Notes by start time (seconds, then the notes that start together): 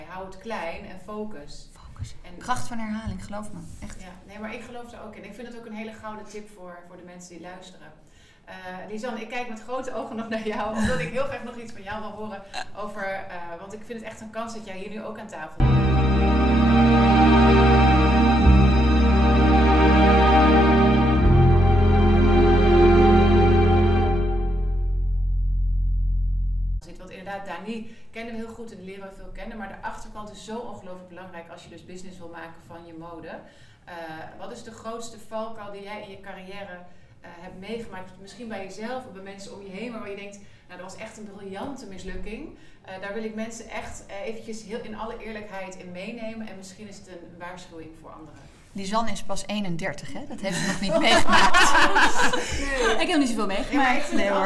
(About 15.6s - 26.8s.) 15.63 C2 A#3 D#4 G4 G5 D#6 E6
18.43 C2 A#3 D#4 G4 G5
21.24 F1 F2 G#3 F4 G4 G5
24.06 F1